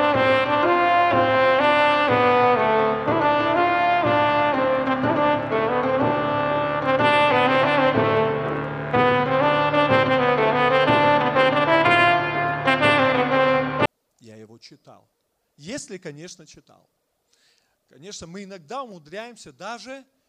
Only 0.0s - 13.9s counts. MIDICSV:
0, 0, Header, 1, 5, 480
1, 0, Start_track
1, 0, Tempo, 325380
1, 198, Time_signature, 6, 3, 24, 8
1, 20442, End_track
2, 0, Start_track
2, 0, Title_t, "French horn"
2, 0, Program_c, 0, 60
2, 0, Note_on_c, 0, 62, 88
2, 222, Note_on_c, 0, 60, 91
2, 244, Note_off_c, 0, 62, 0
2, 692, Note_off_c, 0, 60, 0
2, 706, Note_on_c, 0, 62, 85
2, 970, Note_on_c, 0, 65, 90
2, 992, Note_off_c, 0, 62, 0
2, 1664, Note_on_c, 0, 60, 93
2, 1686, Note_off_c, 0, 65, 0
2, 2359, Note_on_c, 0, 62, 89
2, 2381, Note_off_c, 0, 60, 0
2, 3076, Note_on_c, 0, 59, 90
2, 3098, Note_off_c, 0, 62, 0
2, 3786, Note_on_c, 0, 57, 80
2, 3808, Note_off_c, 0, 59, 0
2, 4340, Note_off_c, 0, 57, 0
2, 4521, Note_on_c, 0, 62, 91
2, 4600, Note_on_c, 0, 64, 76
2, 4622, Note_off_c, 0, 62, 0
2, 4724, Note_on_c, 0, 62, 94
2, 4746, Note_off_c, 0, 64, 0
2, 5235, Note_on_c, 0, 65, 88
2, 5257, Note_off_c, 0, 62, 0
2, 5949, Note_on_c, 0, 62, 95
2, 5971, Note_off_c, 0, 65, 0
2, 6690, Note_on_c, 0, 60, 81
2, 6712, Note_off_c, 0, 62, 0
2, 7168, Note_off_c, 0, 60, 0
2, 7176, Note_on_c, 0, 60, 82
2, 7285, Note_off_c, 0, 60, 0
2, 7431, Note_on_c, 0, 62, 86
2, 7527, Note_on_c, 0, 64, 73
2, 7549, Note_off_c, 0, 62, 0
2, 7606, Note_on_c, 0, 62, 89
2, 7628, Note_off_c, 0, 64, 0
2, 7892, Note_off_c, 0, 62, 0
2, 8121, Note_on_c, 0, 57, 80
2, 8395, Note_on_c, 0, 59, 78
2, 8417, Note_off_c, 0, 57, 0
2, 8610, Note_off_c, 0, 59, 0
2, 8619, Note_on_c, 0, 60, 73
2, 8868, Note_on_c, 0, 62, 82
2, 8890, Note_off_c, 0, 60, 0
2, 10064, Note_off_c, 0, 62, 0
2, 10081, Note_on_c, 0, 60, 86
2, 10295, Note_off_c, 0, 60, 0
2, 10321, Note_on_c, 0, 62, 103
2, 10791, Note_on_c, 0, 59, 91
2, 10813, Note_off_c, 0, 62, 0
2, 11029, Note_on_c, 0, 60, 93
2, 11051, Note_off_c, 0, 59, 0
2, 11231, Note_on_c, 0, 64, 69
2, 11253, Note_off_c, 0, 60, 0
2, 11273, Note_on_c, 0, 62, 93
2, 11295, Note_off_c, 0, 64, 0
2, 11499, Note_on_c, 0, 60, 94
2, 11521, Note_off_c, 0, 62, 0
2, 11706, Note_off_c, 0, 60, 0
2, 11715, Note_on_c, 0, 57, 82
2, 12229, Note_off_c, 0, 57, 0
2, 13180, Note_on_c, 0, 59, 88
2, 13626, Note_off_c, 0, 59, 0
2, 13676, Note_on_c, 0, 60, 84
2, 13885, Note_on_c, 0, 62, 98
2, 13907, Note_off_c, 0, 60, 0
2, 14342, Note_off_c, 0, 62, 0
2, 14351, Note_on_c, 0, 62, 85
2, 14577, Note_off_c, 0, 62, 0
2, 14586, Note_on_c, 0, 60, 92
2, 14824, Note_off_c, 0, 60, 0
2, 14830, Note_on_c, 0, 60, 83
2, 15042, Note_on_c, 0, 59, 77
2, 15064, Note_off_c, 0, 60, 0
2, 15291, Note_off_c, 0, 59, 0
2, 15300, Note_on_c, 0, 57, 85
2, 15523, Note_on_c, 0, 59, 88
2, 15545, Note_off_c, 0, 57, 0
2, 15785, Note_off_c, 0, 59, 0
2, 15794, Note_on_c, 0, 60, 88
2, 16027, Note_off_c, 0, 60, 0
2, 16033, Note_on_c, 0, 62, 94
2, 16489, Note_off_c, 0, 62, 0
2, 16529, Note_on_c, 0, 59, 78
2, 16638, Note_off_c, 0, 59, 0
2, 16742, Note_on_c, 0, 60, 97
2, 16980, Note_off_c, 0, 60, 0
2, 16999, Note_on_c, 0, 62, 94
2, 17210, Note_off_c, 0, 62, 0
2, 17219, Note_on_c, 0, 64, 94
2, 17457, Note_off_c, 0, 64, 0
2, 17481, Note_on_c, 0, 65, 107
2, 17987, Note_off_c, 0, 65, 0
2, 18688, Note_on_c, 0, 60, 99
2, 18796, Note_off_c, 0, 60, 0
2, 18901, Note_on_c, 0, 62, 109
2, 19161, Note_on_c, 0, 60, 91
2, 19183, Note_off_c, 0, 62, 0
2, 19376, Note_off_c, 0, 60, 0
2, 19385, Note_on_c, 0, 59, 81
2, 19498, Note_off_c, 0, 59, 0
2, 19620, Note_on_c, 0, 60, 95
2, 20077, Note_off_c, 0, 60, 0
2, 20347, Note_on_c, 0, 62, 89
2, 20442, Note_off_c, 0, 62, 0
2, 20442, End_track
3, 0, Start_track
3, 0, Title_t, "Lute"
3, 0, Program_c, 1, 24
3, 0, Note_on_c, 1, 60, 79
3, 186, Note_off_c, 1, 60, 0
3, 204, Note_on_c, 1, 60, 74
3, 396, Note_off_c, 1, 60, 0
3, 414, Note_on_c, 1, 60, 78
3, 675, Note_off_c, 1, 60, 0
3, 676, Note_on_c, 1, 62, 74
3, 916, Note_off_c, 1, 62, 0
3, 922, Note_on_c, 1, 65, 77
3, 1636, Note_on_c, 1, 60, 78
3, 1666, Note_off_c, 1, 65, 0
3, 2311, Note_off_c, 1, 60, 0
3, 2368, Note_on_c, 1, 62, 76
3, 3070, Note_on_c, 1, 59, 72
3, 3111, Note_off_c, 1, 62, 0
3, 3549, Note_off_c, 1, 59, 0
3, 3567, Note_on_c, 1, 59, 70
3, 3720, Note_off_c, 1, 59, 0
3, 3738, Note_on_c, 1, 59, 43
3, 3812, Note_off_c, 1, 59, 0
3, 3820, Note_on_c, 1, 57, 68
3, 4108, Note_off_c, 1, 57, 0
3, 4113, Note_on_c, 1, 60, 67
3, 4336, Note_off_c, 1, 60, 0
3, 4538, Note_on_c, 1, 62, 69
3, 4629, Note_off_c, 1, 62, 0
3, 4738, Note_on_c, 1, 62, 72
3, 5010, Note_off_c, 1, 62, 0
3, 5016, Note_on_c, 1, 64, 74
3, 5256, Note_off_c, 1, 64, 0
3, 5262, Note_on_c, 1, 65, 76
3, 5993, Note_off_c, 1, 65, 0
3, 5999, Note_on_c, 1, 62, 70
3, 6695, Note_on_c, 1, 60, 71
3, 6730, Note_off_c, 1, 62, 0
3, 7159, Note_off_c, 1, 60, 0
3, 7177, Note_on_c, 1, 60, 78
3, 7425, Note_off_c, 1, 60, 0
3, 7426, Note_on_c, 1, 62, 75
3, 7516, Note_off_c, 1, 62, 0
3, 7613, Note_on_c, 1, 62, 72
3, 7876, Note_off_c, 1, 62, 0
3, 8142, Note_on_c, 1, 57, 74
3, 8597, Note_off_c, 1, 57, 0
3, 8603, Note_on_c, 1, 60, 80
3, 8853, Note_on_c, 1, 62, 58
3, 8859, Note_off_c, 1, 60, 0
3, 9998, Note_off_c, 1, 62, 0
3, 10060, Note_on_c, 1, 60, 75
3, 10306, Note_on_c, 1, 62, 89
3, 10307, Note_off_c, 1, 60, 0
3, 10773, Note_on_c, 1, 59, 72
3, 10798, Note_off_c, 1, 62, 0
3, 10995, Note_off_c, 1, 59, 0
3, 11001, Note_on_c, 1, 60, 79
3, 11233, Note_off_c, 1, 60, 0
3, 11248, Note_on_c, 1, 62, 89
3, 11718, Note_on_c, 1, 57, 64
3, 11749, Note_off_c, 1, 62, 0
3, 11993, Note_off_c, 1, 57, 0
3, 12011, Note_on_c, 1, 57, 59
3, 12248, Note_off_c, 1, 57, 0
3, 13175, Note_on_c, 1, 59, 63
3, 13623, Note_off_c, 1, 59, 0
3, 13656, Note_on_c, 1, 60, 65
3, 13905, Note_off_c, 1, 60, 0
3, 13911, Note_on_c, 1, 62, 76
3, 14364, Note_off_c, 1, 62, 0
3, 14382, Note_on_c, 1, 62, 80
3, 14614, Note_on_c, 1, 60, 70
3, 14627, Note_off_c, 1, 62, 0
3, 14823, Note_off_c, 1, 60, 0
3, 14840, Note_on_c, 1, 60, 76
3, 15082, Note_off_c, 1, 60, 0
3, 15088, Note_on_c, 1, 59, 65
3, 15298, Note_off_c, 1, 59, 0
3, 15304, Note_on_c, 1, 57, 73
3, 15765, Note_off_c, 1, 57, 0
3, 15789, Note_on_c, 1, 60, 76
3, 16050, Note_off_c, 1, 60, 0
3, 16056, Note_on_c, 1, 62, 79
3, 16274, Note_on_c, 1, 60, 81
3, 16302, Note_off_c, 1, 62, 0
3, 16448, Note_off_c, 1, 60, 0
3, 16466, Note_on_c, 1, 60, 61
3, 16520, Note_off_c, 1, 60, 0
3, 16525, Note_on_c, 1, 59, 76
3, 16754, Note_off_c, 1, 59, 0
3, 16760, Note_on_c, 1, 60, 77
3, 17005, Note_on_c, 1, 62, 76
3, 17014, Note_off_c, 1, 60, 0
3, 17248, Note_off_c, 1, 62, 0
3, 17254, Note_on_c, 1, 64, 93
3, 17479, Note_off_c, 1, 64, 0
3, 17484, Note_on_c, 1, 65, 84
3, 17786, Note_off_c, 1, 65, 0
3, 17792, Note_on_c, 1, 62, 76
3, 18014, Note_off_c, 1, 62, 0
3, 18666, Note_on_c, 1, 60, 86
3, 18924, Note_off_c, 1, 60, 0
3, 18930, Note_on_c, 1, 62, 86
3, 19170, Note_on_c, 1, 60, 88
3, 19176, Note_off_c, 1, 62, 0
3, 19415, Note_off_c, 1, 60, 0
3, 19422, Note_on_c, 1, 59, 71
3, 19637, Note_off_c, 1, 59, 0
3, 19642, Note_on_c, 1, 60, 78
3, 19866, Note_off_c, 1, 60, 0
3, 19884, Note_on_c, 1, 60, 80
3, 20107, Note_off_c, 1, 60, 0
3, 20351, Note_on_c, 1, 62, 83
3, 20442, Note_off_c, 1, 62, 0
3, 20442, End_track
4, 0, Start_track
4, 0, Title_t, "Pipe organ"
4, 0, Program_c, 2, 19
4, 0, Note_on_c, 2, 38, 60
4, 0, Note_on_c, 2, 45, 60
4, 4506, Note_off_c, 2, 38, 0
4, 4517, Note_off_c, 2, 45, 0
4, 4536, Note_on_c, 2, 38, 60
4, 4547, Note_on_c, 2, 45, 56
4, 10288, Note_off_c, 2, 38, 0
4, 10289, Note_off_c, 2, 45, 0
4, 10318, Note_on_c, 2, 38, 63
4, 10319, Note_on_c, 2, 45, 64
4, 16014, Note_off_c, 2, 45, 0
4, 16024, Note_off_c, 2, 38, 0
4, 16044, Note_on_c, 2, 45, 60
4, 16054, Note_on_c, 2, 38, 61
4, 20442, Note_off_c, 2, 38, 0
4, 20442, Note_off_c, 2, 45, 0
4, 20442, End_track
5, 0, Start_track
5, 0, Title_t, "Frame drum"
5, 213, Note_on_c, 9, 64, 73
5, 361, Note_off_c, 9, 64, 0
5, 457, Note_on_c, 9, 64, 25
5, 605, Note_off_c, 9, 64, 0
5, 700, Note_on_c, 9, 64, 25
5, 848, Note_off_c, 9, 64, 0
5, 942, Note_on_c, 9, 64, 60
5, 1089, Note_off_c, 9, 64, 0
5, 1658, Note_on_c, 9, 64, 71
5, 1806, Note_off_c, 9, 64, 0
5, 1898, Note_on_c, 9, 64, 22
5, 2046, Note_off_c, 9, 64, 0
5, 2143, Note_on_c, 9, 64, 22
5, 2291, Note_off_c, 9, 64, 0
5, 2373, Note_on_c, 9, 64, 59
5, 2520, Note_off_c, 9, 64, 0
5, 3096, Note_on_c, 9, 64, 76
5, 3243, Note_off_c, 9, 64, 0
5, 3805, Note_on_c, 9, 64, 60
5, 3953, Note_off_c, 9, 64, 0
5, 4297, Note_on_c, 9, 64, 24
5, 4444, Note_off_c, 9, 64, 0
5, 4537, Note_on_c, 9, 64, 74
5, 4684, Note_off_c, 9, 64, 0
5, 4774, Note_on_c, 9, 64, 24
5, 4922, Note_off_c, 9, 64, 0
5, 5025, Note_on_c, 9, 64, 24
5, 5172, Note_off_c, 9, 64, 0
5, 5253, Note_on_c, 9, 64, 64
5, 5401, Note_off_c, 9, 64, 0
5, 5969, Note_on_c, 9, 64, 79
5, 6117, Note_off_c, 9, 64, 0
5, 6239, Note_on_c, 9, 64, 25
5, 6387, Note_off_c, 9, 64, 0
5, 6469, Note_on_c, 9, 64, 23
5, 6617, Note_off_c, 9, 64, 0
5, 6699, Note_on_c, 9, 64, 64
5, 6847, Note_off_c, 9, 64, 0
5, 7420, Note_on_c, 9, 64, 76
5, 7567, Note_off_c, 9, 64, 0
5, 7670, Note_on_c, 9, 64, 23
5, 7817, Note_off_c, 9, 64, 0
5, 7910, Note_on_c, 9, 64, 24
5, 8058, Note_off_c, 9, 64, 0
5, 8145, Note_on_c, 9, 64, 67
5, 8293, Note_off_c, 9, 64, 0
5, 8868, Note_on_c, 9, 64, 81
5, 9015, Note_off_c, 9, 64, 0
5, 9361, Note_on_c, 9, 64, 26
5, 9508, Note_off_c, 9, 64, 0
5, 9604, Note_on_c, 9, 64, 60
5, 9752, Note_off_c, 9, 64, 0
5, 10315, Note_on_c, 9, 64, 76
5, 10462, Note_off_c, 9, 64, 0
5, 10574, Note_on_c, 9, 64, 25
5, 10722, Note_off_c, 9, 64, 0
5, 10801, Note_on_c, 9, 64, 25
5, 10948, Note_off_c, 9, 64, 0
5, 11029, Note_on_c, 9, 64, 64
5, 11177, Note_off_c, 9, 64, 0
5, 11740, Note_on_c, 9, 64, 86
5, 11888, Note_off_c, 9, 64, 0
5, 11989, Note_on_c, 9, 64, 27
5, 12136, Note_off_c, 9, 64, 0
5, 12220, Note_on_c, 9, 64, 28
5, 12368, Note_off_c, 9, 64, 0
5, 12472, Note_on_c, 9, 64, 76
5, 12620, Note_off_c, 9, 64, 0
5, 13197, Note_on_c, 9, 64, 81
5, 13344, Note_off_c, 9, 64, 0
5, 13440, Note_on_c, 9, 64, 28
5, 13588, Note_off_c, 9, 64, 0
5, 13666, Note_on_c, 9, 64, 27
5, 13813, Note_off_c, 9, 64, 0
5, 13894, Note_on_c, 9, 64, 78
5, 14041, Note_off_c, 9, 64, 0
5, 14607, Note_on_c, 9, 64, 86
5, 14755, Note_off_c, 9, 64, 0
5, 15090, Note_on_c, 9, 64, 26
5, 15238, Note_off_c, 9, 64, 0
5, 15326, Note_on_c, 9, 64, 71
5, 15473, Note_off_c, 9, 64, 0
5, 15563, Note_on_c, 9, 64, 30
5, 15711, Note_off_c, 9, 64, 0
5, 16049, Note_on_c, 9, 64, 87
5, 16196, Note_off_c, 9, 64, 0
5, 16299, Note_on_c, 9, 64, 30
5, 16446, Note_off_c, 9, 64, 0
5, 16542, Note_on_c, 9, 64, 25
5, 16689, Note_off_c, 9, 64, 0
5, 16769, Note_on_c, 9, 64, 77
5, 16917, Note_off_c, 9, 64, 0
5, 17491, Note_on_c, 9, 64, 77
5, 17639, Note_off_c, 9, 64, 0
5, 17742, Note_on_c, 9, 64, 28
5, 17890, Note_off_c, 9, 64, 0
5, 17970, Note_on_c, 9, 64, 27
5, 18117, Note_off_c, 9, 64, 0
5, 18211, Note_on_c, 9, 64, 70
5, 18358, Note_off_c, 9, 64, 0
5, 18929, Note_on_c, 9, 64, 89
5, 19076, Note_off_c, 9, 64, 0
5, 19170, Note_on_c, 9, 64, 28
5, 19318, Note_off_c, 9, 64, 0
5, 19411, Note_on_c, 9, 64, 27
5, 19559, Note_off_c, 9, 64, 0
5, 19662, Note_on_c, 9, 64, 68
5, 19810, Note_off_c, 9, 64, 0
5, 20362, Note_on_c, 9, 64, 89
5, 20442, Note_off_c, 9, 64, 0
5, 20442, End_track
0, 0, End_of_file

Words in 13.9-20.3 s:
я его читал. Если, конечно, читал. Конечно, мы иногда умудряемся даже